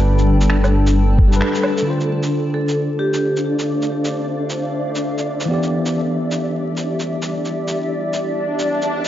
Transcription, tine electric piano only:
X:1
M:4/4
L:1/16
Q:"Swing 16ths" 1/4=132
K:Ddor
V:1 name="Tine electric piano"
[G,DAB]8- [G,DAB]3 [G,DAB]4- [G,DAB] | [D,DFc]16- | [D,DFc]16 | [E,B,Gd]16- |
[E,B,Gd]16 |]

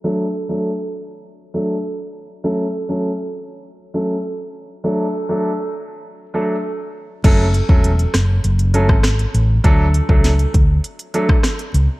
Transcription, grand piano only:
X:1
M:4/4
L:1/16
Q:1/4=100
K:F#m
V:1 name="Grand piano"
[F,A,DA] z2 [F,A,DA] z6 [F,A,DA] z4 z | [F,A,CA] z2 [F,A,CA] z6 [F,A,CA] z4 z | [F,A,DA] z2 [F,A,DA] z6 [F,A,DA] z4 z | [F,A,CA] z2 [F,A,CA] z6 [F,A,CA] z4 z |
[F,A,DA] z2 [F,A,DA] z6 [F,A,DA] z4 z |]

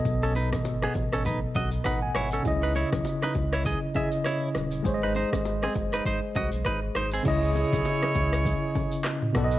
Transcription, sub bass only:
X:1
M:4/4
L:1/16
Q:"Swing 16ths" 1/4=100
K:C#m
V:1 name="Sub bass" clef=bass
B,,,3 G,,,3 A,,,4 B,,,2 A,,,2 G,,,2 | C,,3 B,,, z2 C,,3 z4 z D,,,2 | G,,,3 G,,,3 F,,,2 G,,, z ^B,,, =B,,, G,,,2 G,,,2 | C,,3 B,,, z2 C,,3 z4 z B,,,2 |]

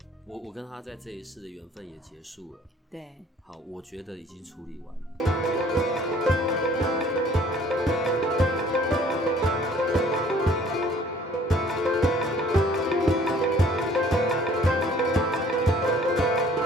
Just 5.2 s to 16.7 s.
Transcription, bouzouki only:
X:1
M:6/8
L:1/16
Q:3/8=115
K:Ddor
V:1 name="Bouzouki"
[A,,D,A,F]2 [A,,D,A,F] [D,A,F]2 [D,A,F] [A,,D,A,F]2 [A,,D,A,F] [D,A,F]2 [D,A,F] | [G,,E,CE]2 [G,,E,CE] [E,CE]2 [E,CE] [G,,E,CE]2 [G,,E,CE] [E,CE]2 [E,CE] | [A,,D,A,F]2 [A,,D,A,F] [D,A,F]2 [D,A,F] [A,,D,A,F]2 [A,,D,A,F] [D,A,F]2 [D,A,F] | [G,,E,CE]2 [G,,E,CE] [E,CE]2 [E,CE] [G,,E,CE]2 [G,,E,CE] [E,CE]2 [E,CE] |
[A,,D,A,F]2 [A,,D,A,F] [D,A,F]2 [D,A,F] [A,,D,A,F]2 [A,,D,A,F] [D,A,F]2 [D,A,F] | [A,,D,A,F]2 [A,,D,A,F] [D,A,F]2 [D,A,F] z6 | [A,,D,A,F]2 [A,,D,A,F] [D,A,F]2 [D,A,F] [A,,D,A,F]2 [A,,D,A,F] [D,A,F]2 [D,A,F] | [G,,E,CE]2 [G,,E,CE] [E,CE]2 [E,CE] [G,,E,CE]2 [G,,E,CE] [E,CE]2 [E,CE] |
[A,,D,A,F]2 [A,,D,A,F] [D,A,F]2 [D,A,F] [A,,D,A,F]2 [A,,D,A,F] [D,A,F]2 [D,A,F] | [G,,E,CE]2 [G,,E,CE] [E,CE]2 [E,CE] [G,,E,CE]2 [G,,E,CE] [E,CE]2 [E,CE] | [A,,D,A,F]2 [A,,D,A,F] [D,A,F]2 [D,A,F] [A,,D,A,F]2 [A,,D,A,F] [D,A,F]2 F |]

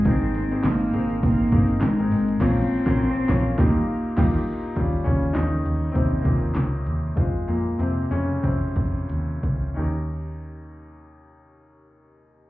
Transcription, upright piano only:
X:1
M:4/4
L:1/16
Q:"Swing 16ths" 1/4=100
K:Ebmix
V:1 name="Upright piano"
[B,CEAB]3 [B,CEAc]3 [B,CEAB]4 [B,CEAB]3 [B,CEAB]3 | [B,,F,B,DFBd]2 z [B,DFB]2 z [B,DFBd]2 [B,,B,EFGB]2 z2 [B,EFGB]2 z2 | z2 [D,D]2 [E,E]4 [C,C]2 [B,,B,]4 z2 | z2 [B,,B,]2 [C,C]2 [D,D]2 [C,C]6 z2 |
[DEGB]16 |]
V:2 name="Upright piano" clef=bass
[A,,E,]6 z8 z2 | z16 | [G,DF]6 z8 z2 | [A,CF]6 z8 z2 |
E,,16 |]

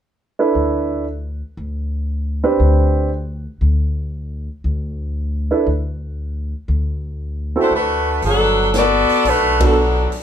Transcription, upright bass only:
X:1
M:4/4
L:1/8
Q:"Swing" 1/4=117
K:G
V:1 name="Upright bass" clef=bass
z2 D,,3 z D,,2- | D,, z D,,3 z D,,2- | D,, z D,,3 z D,,2- | D,, z D,,3 z D,,2 |
G,,,3 z B,,,3 z |]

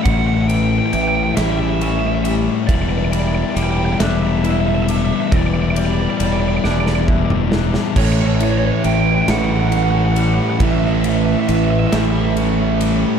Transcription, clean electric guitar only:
X:1
M:6/8
L:1/8
Q:3/8=45
K:Amix
V:1 name="Clean electric guitar" clef=bass
[A,,E,G,C] E, E, G, C G, | E, G, G, D E D | E, G, G, D E D | A,, E, E, G, C G, |
A,, E, E, G, C G, |]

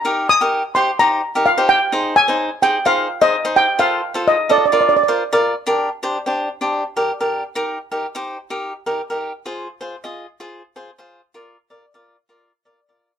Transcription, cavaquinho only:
X:1
M:4/4
L:1/16
Q:1/4=127
K:Eb
V:1 name="Cavaquinho"
[EGB]2 z [EGB]2 z [EGc] z [EGc]2 z [EGB] z [EGc]2 z | [EAc]2 z [EAc]2 z [EAc] z [EAc]2 z [EAc] z [EAc]2 z | [F=Ac]2 z [FAc]2 z [FAe] z [FBd]2 z [FBc] z [FBd]2 z | [DGB]2 z [DGc] z [DGc]2 z [DGc]2 z [DGB] z [DGB]2 z |
[EGB]2 z [EGB] z [EGc]2 z [EGB]2 z [EGB] z [EGB]2 z | [FAc]2 z [FAc] z [FAe]2 z [FAc]2 z [FAc] z [FAc]2 z | [FBd]2 z [FBd] z [FBd]2 z [FBd]2 z [FBd] z [FBd]2 z |]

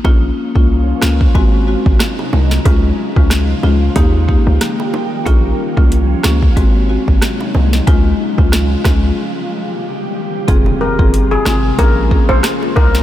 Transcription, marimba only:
X:1
M:4/4
L:1/16
Q:"Swing 16ths" 1/4=92
K:Bbdor
V:1 name="Marimba"
[B,DF]3 [B,DF]3 [B,DF]2 [A,C_G]2 [A,CG] z4 z | [A,DF]3 [A,DF]3 [A,DF]2 [B,EG]2 [B,EG] z4 z | [B,DF]3 [B,DF]3 [B,DF]2 [A,C_G]2 [A,CG] z4 z | [A,DF]3 [A,DF]3 [A,DF]2 z8 |
[CFA]3 [CFA]3 [CFA]2 [B,DA]2 [B,DA] z4 z |]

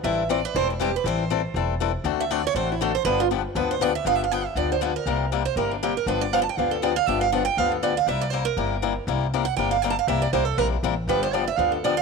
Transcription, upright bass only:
X:1
M:4/4
L:1/8
Q:"Swing" 1/4=239
K:C
V:1 name="Upright bass" clef=bass
A,,,4 E,,,4 | A,,,4 E,,,4 | D,,4 A,,,4 | G,,,4 D,,4 |
G,,,4 D,,4 | C,,4 G,,,4 | G,,,4 D,,4 | G,,,4 D,,4 |
C,,4 G,,,4 | C,,4 G,,,4 | C,,2 C,,2 _B,,,2 A,,,2 | G,,,4 D,,4 |]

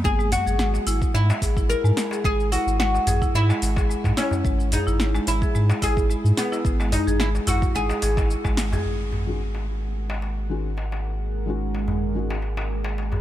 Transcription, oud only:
X:1
M:4/4
L:1/8
Q:"Swing 16ths" 1/4=109
K:Elyd
V:1 name="Oud"
G F3 E2 A2 | G F F2 E3 C- | C D2 E2 G2 B,- | B, D E F G2 z2 |
z8 | z8 |]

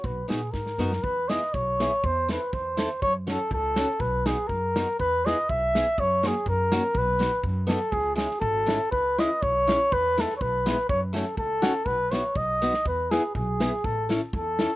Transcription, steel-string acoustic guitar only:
X:1
M:2/4
L:1/8
Q:"Swing" 1/4=122
K:B
V:1 name="Steel-string acoustic guitar"
z [B,DF] z [B,DF] | [K:E] z [B,EG] z [B,EG] | z [=CEA] z [CEA] | z [CFA] z [CFA] |
z [B,DF] z [B,DF] | z [B,EG] z [B,EG] | z [^A,CF] z [A,CF] | z [B,DF] z [B,DF] |
z [G,CE] z [G,CE] | z [G,CE] z [G,CE] | z [G,B,E] z [G,B,E] | z [A,CF] z [A,CF] |
z [B,EF] z [B,DF] | z [B,EG] z [B,EG] | z [CEA] z [CEA] |]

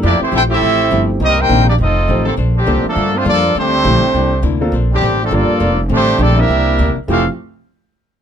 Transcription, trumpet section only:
X:1
M:4/4
L:1/8
Q:"Swing" 1/4=204
K:F
V:1 name="Trumpet section"
[B,EGd] [A,EGc] [EAcg] [CGAe]4 z | [CGB_e] [_EBcg]2 [B,EGd] [CFAe]3 z | z [CDG]2 [B,DA]2 [A,DFc] [B,FAd]2 | [A,DGc]6 z2 |
z [CDG]2 [CDA] [B,FAd]3 z | [A,DGc]2 [CGAd] [DGBe]4 z | [CGAf] z6 z |]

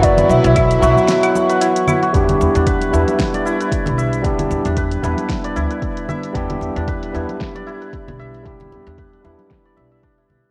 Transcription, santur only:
X:1
M:4/4
L:1/16
Q:"Swing 16ths" 1/4=114
K:Em
V:1 name="Santur"
b2 z E e2 F z2 f z B E z E F | z3 D B2 E z2 d E B z2 e2- | e2 z D B2 E z2 d E B z2 e2- | e2 z D B2 E z2 d E B z2 e2- |
e2 z D B2 E z2 d e e D E z2 |]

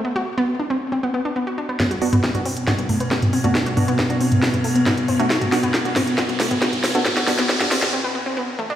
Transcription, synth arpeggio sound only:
X:1
M:4/4
L:1/16
Q:1/4=137
K:Bphr
V:1 name="Synth arpeggio sound"
B, F z B, z D C z C B, B, D B, F D B, | B, F z B, z D C z C B, A, B, B, z C A, | B, F z B, z D C z C B, A, B, B, z C A, | B, F z B, z D C z C B, A, B, B, z C A, |
B, F z B, z D C z C B, B, C B, z A, D |]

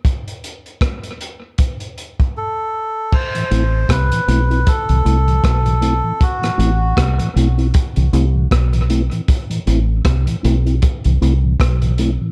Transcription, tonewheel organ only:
X:1
M:4/4
L:1/16
Q:"Swing 16ths" 1/4=78
K:Ador
V:1 name="Tonewheel organ"
z16 | z [A,,E,] [A,CE] z2 [A,,E,] [A,CE] [CE] z [A,,E,] [A,CE] [A,,E,] z [A,,E,] [A,CE] [A,,E,] | z [A,,E,] [A,CE] z2 [A,,E,] [A,CE] [CE] z [A,,E,] [A,CE] [A,,E,] z [A,,E,] [A,CE] [A,,E,] | z [A,,E,] [A,CE] z2 [A,,E,] [A,CE] [CE] z [A,,E,] [A,CE] [A,,E,] z [A,,E,] [A,CE] [A,,E,] |]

